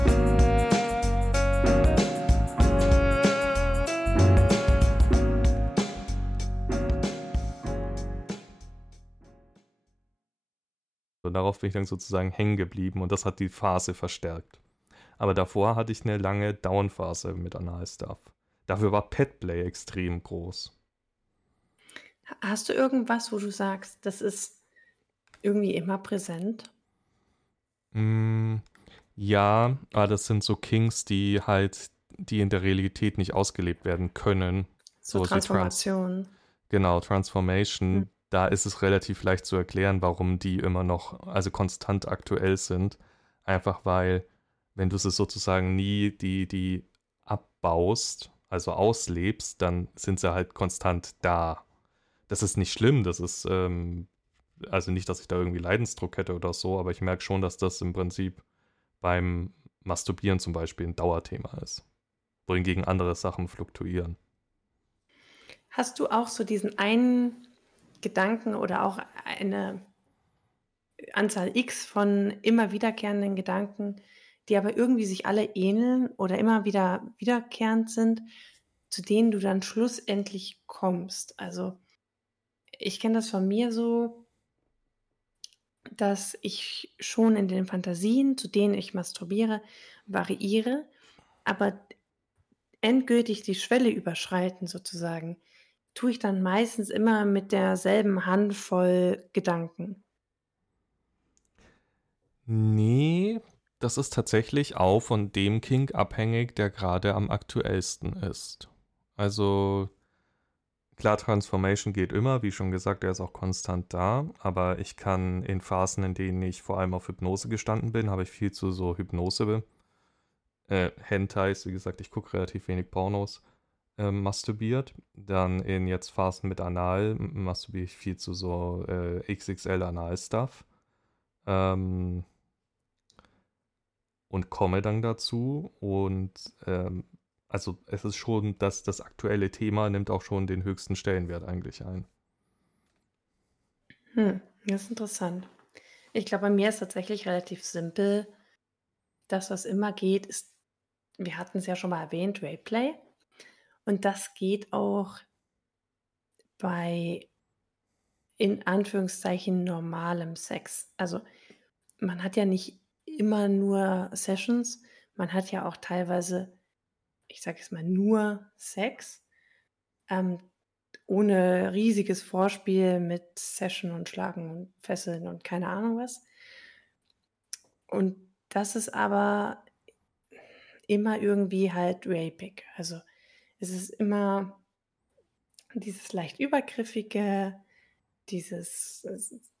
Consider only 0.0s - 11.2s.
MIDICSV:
0, 0, Header, 1, 5, 480
1, 0, Start_track
1, 0, Key_signature, 5, "minor"
1, 0, Tempo, 631579
1, 59, Time_signature, 4, 2, 24, 8
1, 8542, End_track
2, 0, Start_track
2, 0, Title_t, "Tenor saxophone"
2, 0, Program_c, 0, 66
2, 56, Note_on_c, 0, 58, 116
2, 987, Note_off_c, 0, 58, 0
2, 1016, Note_on_c, 0, 61, 94
2, 1378, Note_off_c, 0, 61, 0
2, 1404, Note_on_c, 0, 63, 90
2, 1490, Note_off_c, 0, 63, 0
2, 1974, Note_on_c, 0, 61, 120
2, 2906, Note_off_c, 0, 61, 0
2, 2939, Note_on_c, 0, 64, 99
2, 3299, Note_off_c, 0, 64, 0
2, 3325, Note_on_c, 0, 61, 90
2, 3870, Note_off_c, 0, 61, 0
2, 8542, End_track
3, 0, Start_track
3, 0, Title_t, "Upright piano"
3, 0, Program_c, 1, 0
3, 0, Control_c, 1, 64, 127
3, 39, Note_on_c, 1, 47, 77
3, 47, Note_on_c, 1, 51, 76
3, 54, Note_on_c, 1, 54, 74
3, 62, Note_on_c, 1, 58, 77
3, 69, Control_c, 1, 64, 0
3, 70, Note_on_c, 1, 61, 93
3, 181, Control_c, 1, 64, 127
3, 953, Note_off_c, 1, 47, 0
3, 957, Note_off_c, 1, 51, 0
3, 961, Note_off_c, 1, 54, 0
3, 965, Note_off_c, 1, 58, 0
3, 969, Note_off_c, 1, 61, 0
3, 1242, Note_on_c, 1, 47, 78
3, 1250, Note_on_c, 1, 51, 75
3, 1257, Note_on_c, 1, 54, 76
3, 1265, Note_on_c, 1, 58, 74
3, 1272, Note_on_c, 1, 61, 91
3, 1929, Note_off_c, 1, 47, 0
3, 1932, Note_off_c, 1, 51, 0
3, 1936, Note_off_c, 1, 54, 0
3, 1940, Note_off_c, 1, 58, 0
3, 1944, Note_off_c, 1, 61, 0
3, 1958, Note_on_c, 1, 46, 79
3, 1966, Note_on_c, 1, 52, 65
3, 1974, Note_on_c, 1, 54, 69
3, 1981, Note_on_c, 1, 56, 68
3, 1989, Control_c, 1, 64, 0
3, 1989, Note_on_c, 1, 61, 93
3, 2105, Control_c, 1, 64, 127
3, 2873, Note_off_c, 1, 46, 0
3, 2877, Note_off_c, 1, 52, 0
3, 2880, Note_off_c, 1, 54, 0
3, 2884, Note_off_c, 1, 56, 0
3, 2888, Note_off_c, 1, 61, 0
3, 3155, Note_on_c, 1, 45, 66
3, 3163, Note_on_c, 1, 52, 73
3, 3169, Note_on_c, 1, 54, 74
3, 3178, Note_on_c, 1, 56, 74
3, 3185, Note_on_c, 1, 61, 91
3, 3205, Note_on_c, 1, 46, 84
3, 3226, Note_off_c, 1, 45, 0
3, 3849, Note_off_c, 1, 52, 0
3, 3852, Note_off_c, 1, 54, 0
3, 3856, Note_off_c, 1, 56, 0
3, 3860, Note_off_c, 1, 61, 0
3, 3870, Note_off_c, 1, 46, 0
3, 3879, Note_on_c, 1, 47, 73
3, 3886, Note_on_c, 1, 51, 69
3, 3894, Note_on_c, 1, 54, 66
3, 3902, Note_on_c, 1, 58, 70
3, 3910, Control_c, 1, 64, 0
3, 3910, Note_on_c, 1, 61, 89
3, 4063, Control_c, 1, 64, 127
3, 4793, Note_off_c, 1, 47, 0
3, 4797, Note_off_c, 1, 51, 0
3, 4801, Note_off_c, 1, 54, 0
3, 4805, Note_off_c, 1, 58, 0
3, 4809, Note_off_c, 1, 61, 0
3, 5084, Note_on_c, 1, 47, 76
3, 5092, Note_on_c, 1, 51, 72
3, 5099, Note_on_c, 1, 54, 69
3, 5108, Note_on_c, 1, 58, 69
3, 5115, Note_on_c, 1, 61, 86
3, 5770, Note_off_c, 1, 47, 0
3, 5773, Note_off_c, 1, 51, 0
3, 5777, Note_off_c, 1, 54, 0
3, 5782, Note_off_c, 1, 58, 0
3, 5785, Note_off_c, 1, 61, 0
3, 5799, Note_on_c, 1, 46, 75
3, 5807, Note_on_c, 1, 52, 64
3, 5814, Note_on_c, 1, 54, 70
3, 5822, Note_on_c, 1, 56, 64
3, 5828, Control_c, 1, 64, 0
3, 5830, Note_on_c, 1, 61, 86
3, 5963, Control_c, 1, 64, 127
3, 6713, Note_off_c, 1, 46, 0
3, 6717, Note_off_c, 1, 52, 0
3, 6721, Note_off_c, 1, 54, 0
3, 6725, Note_off_c, 1, 56, 0
3, 6729, Note_off_c, 1, 61, 0
3, 6997, Note_on_c, 1, 45, 61
3, 7005, Note_on_c, 1, 52, 66
3, 7012, Note_on_c, 1, 54, 69
3, 7021, Note_on_c, 1, 56, 69
3, 7028, Note_on_c, 1, 61, 86
3, 7047, Note_on_c, 1, 46, 81
3, 7067, Note_off_c, 1, 45, 0
3, 7690, Note_off_c, 1, 52, 0
3, 7694, Note_off_c, 1, 54, 0
3, 7698, Note_off_c, 1, 56, 0
3, 7702, Note_off_c, 1, 61, 0
3, 7711, Note_off_c, 1, 46, 0
3, 7747, Control_c, 1, 64, 0
3, 8542, End_track
4, 0, Start_track
4, 0, Title_t, "Sub bass"
4, 0, Program_c, 2, 38
4, 57, Note_on_c, 2, 32, 106
4, 473, Note_off_c, 2, 32, 0
4, 682, Note_on_c, 2, 30, 51
4, 721, Note_off_c, 2, 30, 0
4, 779, Note_on_c, 2, 30, 95
4, 1372, Note_off_c, 2, 30, 0
4, 1399, Note_on_c, 2, 32, 84
4, 1484, Note_off_c, 2, 32, 0
4, 1740, Note_on_c, 2, 32, 87
4, 1864, Note_off_c, 2, 32, 0
4, 1976, Note_on_c, 2, 30, 116
4, 2392, Note_off_c, 2, 30, 0
4, 2601, Note_on_c, 2, 28, 51
4, 2640, Note_off_c, 2, 28, 0
4, 2699, Note_on_c, 2, 28, 103
4, 2906, Note_off_c, 2, 28, 0
4, 3083, Note_on_c, 2, 30, 96
4, 3166, Note_off_c, 2, 30, 0
4, 3179, Note_on_c, 2, 42, 102
4, 3386, Note_off_c, 2, 42, 0
4, 3560, Note_on_c, 2, 30, 98
4, 3644, Note_off_c, 2, 30, 0
4, 3662, Note_on_c, 2, 31, 105
4, 3868, Note_off_c, 2, 31, 0
4, 3899, Note_on_c, 2, 32, 110
4, 4314, Note_off_c, 2, 32, 0
4, 4523, Note_on_c, 2, 30, 50
4, 4561, Note_off_c, 2, 30, 0
4, 4619, Note_on_c, 2, 30, 91
4, 5212, Note_off_c, 2, 30, 0
4, 5241, Note_on_c, 2, 32, 83
4, 5325, Note_off_c, 2, 32, 0
4, 5582, Note_on_c, 2, 32, 94
4, 5704, Note_off_c, 2, 32, 0
4, 5819, Note_on_c, 2, 30, 110
4, 6234, Note_off_c, 2, 30, 0
4, 6442, Note_on_c, 2, 28, 48
4, 6481, Note_off_c, 2, 28, 0
4, 6539, Note_on_c, 2, 28, 98
4, 7228, Note_off_c, 2, 28, 0
4, 7499, Note_on_c, 2, 29, 89
4, 7706, Note_off_c, 2, 29, 0
4, 8542, End_track
5, 0, Start_track
5, 0, Title_t, "Drums"
5, 57, Note_on_c, 9, 36, 109
5, 62, Note_on_c, 9, 42, 84
5, 65, Note_on_c, 9, 82, 74
5, 133, Note_off_c, 9, 36, 0
5, 138, Note_off_c, 9, 42, 0
5, 141, Note_off_c, 9, 82, 0
5, 200, Note_on_c, 9, 82, 52
5, 276, Note_off_c, 9, 82, 0
5, 296, Note_on_c, 9, 36, 95
5, 296, Note_on_c, 9, 42, 70
5, 372, Note_off_c, 9, 36, 0
5, 372, Note_off_c, 9, 42, 0
5, 444, Note_on_c, 9, 82, 51
5, 520, Note_off_c, 9, 82, 0
5, 535, Note_on_c, 9, 82, 64
5, 539, Note_on_c, 9, 42, 109
5, 547, Note_on_c, 9, 38, 125
5, 611, Note_off_c, 9, 82, 0
5, 615, Note_off_c, 9, 42, 0
5, 623, Note_off_c, 9, 38, 0
5, 673, Note_on_c, 9, 82, 55
5, 749, Note_off_c, 9, 82, 0
5, 779, Note_on_c, 9, 42, 66
5, 779, Note_on_c, 9, 82, 52
5, 855, Note_off_c, 9, 42, 0
5, 855, Note_off_c, 9, 82, 0
5, 924, Note_on_c, 9, 82, 47
5, 1000, Note_off_c, 9, 82, 0
5, 1019, Note_on_c, 9, 82, 72
5, 1020, Note_on_c, 9, 42, 92
5, 1095, Note_off_c, 9, 82, 0
5, 1096, Note_off_c, 9, 42, 0
5, 1164, Note_on_c, 9, 82, 50
5, 1240, Note_off_c, 9, 82, 0
5, 1262, Note_on_c, 9, 42, 77
5, 1338, Note_off_c, 9, 42, 0
5, 1400, Note_on_c, 9, 36, 89
5, 1404, Note_on_c, 9, 82, 48
5, 1476, Note_off_c, 9, 36, 0
5, 1480, Note_off_c, 9, 82, 0
5, 1496, Note_on_c, 9, 82, 81
5, 1498, Note_on_c, 9, 42, 115
5, 1503, Note_on_c, 9, 38, 120
5, 1572, Note_off_c, 9, 82, 0
5, 1574, Note_off_c, 9, 42, 0
5, 1579, Note_off_c, 9, 38, 0
5, 1636, Note_on_c, 9, 82, 53
5, 1712, Note_off_c, 9, 82, 0
5, 1737, Note_on_c, 9, 42, 71
5, 1739, Note_on_c, 9, 82, 56
5, 1740, Note_on_c, 9, 36, 93
5, 1813, Note_off_c, 9, 42, 0
5, 1815, Note_off_c, 9, 82, 0
5, 1816, Note_off_c, 9, 36, 0
5, 1881, Note_on_c, 9, 82, 53
5, 1957, Note_off_c, 9, 82, 0
5, 1977, Note_on_c, 9, 36, 113
5, 1981, Note_on_c, 9, 42, 87
5, 1986, Note_on_c, 9, 82, 72
5, 2053, Note_off_c, 9, 36, 0
5, 2057, Note_off_c, 9, 42, 0
5, 2062, Note_off_c, 9, 82, 0
5, 2121, Note_on_c, 9, 82, 52
5, 2125, Note_on_c, 9, 38, 37
5, 2197, Note_off_c, 9, 82, 0
5, 2201, Note_off_c, 9, 38, 0
5, 2215, Note_on_c, 9, 42, 68
5, 2216, Note_on_c, 9, 36, 95
5, 2291, Note_off_c, 9, 42, 0
5, 2292, Note_off_c, 9, 36, 0
5, 2365, Note_on_c, 9, 82, 51
5, 2441, Note_off_c, 9, 82, 0
5, 2456, Note_on_c, 9, 82, 66
5, 2459, Note_on_c, 9, 42, 105
5, 2466, Note_on_c, 9, 38, 127
5, 2532, Note_off_c, 9, 82, 0
5, 2535, Note_off_c, 9, 42, 0
5, 2542, Note_off_c, 9, 38, 0
5, 2594, Note_on_c, 9, 82, 53
5, 2670, Note_off_c, 9, 82, 0
5, 2700, Note_on_c, 9, 42, 66
5, 2700, Note_on_c, 9, 82, 52
5, 2776, Note_off_c, 9, 42, 0
5, 2776, Note_off_c, 9, 82, 0
5, 2845, Note_on_c, 9, 82, 44
5, 2921, Note_off_c, 9, 82, 0
5, 2938, Note_on_c, 9, 82, 70
5, 2940, Note_on_c, 9, 42, 94
5, 3014, Note_off_c, 9, 82, 0
5, 3016, Note_off_c, 9, 42, 0
5, 3084, Note_on_c, 9, 82, 51
5, 3160, Note_off_c, 9, 82, 0
5, 3182, Note_on_c, 9, 42, 76
5, 3258, Note_off_c, 9, 42, 0
5, 3320, Note_on_c, 9, 36, 89
5, 3323, Note_on_c, 9, 82, 49
5, 3396, Note_off_c, 9, 36, 0
5, 3399, Note_off_c, 9, 82, 0
5, 3415, Note_on_c, 9, 82, 79
5, 3420, Note_on_c, 9, 42, 113
5, 3425, Note_on_c, 9, 38, 121
5, 3491, Note_off_c, 9, 82, 0
5, 3496, Note_off_c, 9, 42, 0
5, 3501, Note_off_c, 9, 38, 0
5, 3554, Note_on_c, 9, 82, 52
5, 3560, Note_on_c, 9, 36, 95
5, 3630, Note_off_c, 9, 82, 0
5, 3636, Note_off_c, 9, 36, 0
5, 3658, Note_on_c, 9, 82, 57
5, 3659, Note_on_c, 9, 42, 72
5, 3662, Note_on_c, 9, 36, 96
5, 3734, Note_off_c, 9, 82, 0
5, 3735, Note_off_c, 9, 42, 0
5, 3738, Note_off_c, 9, 36, 0
5, 3801, Note_on_c, 9, 36, 92
5, 3802, Note_on_c, 9, 82, 51
5, 3877, Note_off_c, 9, 36, 0
5, 3878, Note_off_c, 9, 82, 0
5, 3899, Note_on_c, 9, 36, 106
5, 3904, Note_on_c, 9, 42, 82
5, 3975, Note_off_c, 9, 36, 0
5, 3980, Note_off_c, 9, 42, 0
5, 4138, Note_on_c, 9, 36, 90
5, 4139, Note_on_c, 9, 42, 64
5, 4214, Note_off_c, 9, 36, 0
5, 4215, Note_off_c, 9, 42, 0
5, 4382, Note_on_c, 9, 42, 106
5, 4389, Note_on_c, 9, 38, 123
5, 4458, Note_off_c, 9, 42, 0
5, 4465, Note_off_c, 9, 38, 0
5, 4621, Note_on_c, 9, 42, 64
5, 4697, Note_off_c, 9, 42, 0
5, 4860, Note_on_c, 9, 42, 88
5, 4936, Note_off_c, 9, 42, 0
5, 5104, Note_on_c, 9, 42, 75
5, 5180, Note_off_c, 9, 42, 0
5, 5241, Note_on_c, 9, 36, 85
5, 5317, Note_off_c, 9, 36, 0
5, 5342, Note_on_c, 9, 42, 107
5, 5347, Note_on_c, 9, 38, 115
5, 5418, Note_off_c, 9, 42, 0
5, 5423, Note_off_c, 9, 38, 0
5, 5579, Note_on_c, 9, 46, 50
5, 5582, Note_on_c, 9, 36, 90
5, 5655, Note_off_c, 9, 46, 0
5, 5658, Note_off_c, 9, 36, 0
5, 5823, Note_on_c, 9, 42, 83
5, 5899, Note_off_c, 9, 42, 0
5, 6057, Note_on_c, 9, 42, 66
5, 6133, Note_off_c, 9, 42, 0
5, 6299, Note_on_c, 9, 42, 99
5, 6306, Note_on_c, 9, 38, 120
5, 6375, Note_off_c, 9, 42, 0
5, 6382, Note_off_c, 9, 38, 0
5, 6540, Note_on_c, 9, 42, 64
5, 6616, Note_off_c, 9, 42, 0
5, 6780, Note_on_c, 9, 42, 85
5, 6856, Note_off_c, 9, 42, 0
5, 7023, Note_on_c, 9, 42, 73
5, 7099, Note_off_c, 9, 42, 0
5, 7260, Note_on_c, 9, 42, 104
5, 7265, Note_on_c, 9, 38, 112
5, 7336, Note_off_c, 9, 42, 0
5, 7341, Note_off_c, 9, 38, 0
5, 7498, Note_on_c, 9, 42, 66
5, 7574, Note_off_c, 9, 42, 0
5, 8542, End_track
0, 0, End_of_file